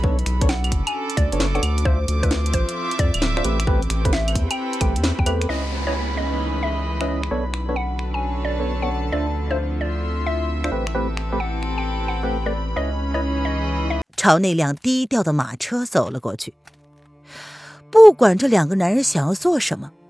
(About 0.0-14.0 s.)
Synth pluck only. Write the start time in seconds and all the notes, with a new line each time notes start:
0.49 F#5
0.87 G#5
1.17 D5
1.55 F#5
1.85 C5
2.23 B4
2.54 C5
2.99 D5
4.13 E5
4.51 G5
4.81 G5
5.19 G5
5.49 D#5
5.87 C#5
6.17 D#5
6.63 E5
7.76 F#5
8.14 G#5
8.45 D5
8.82 F#5
9.12 D5
9.51 C5
9.81 D5
10.26 E5
11.40 F#5
11.78 G5
12.08 F#5
12.46 D5
12.77 D#5
13.14 C#5
13.45 D#5
13.90 E5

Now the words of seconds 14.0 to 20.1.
朝那辆低调的马车走了过去。不管这两个男人想要做什么，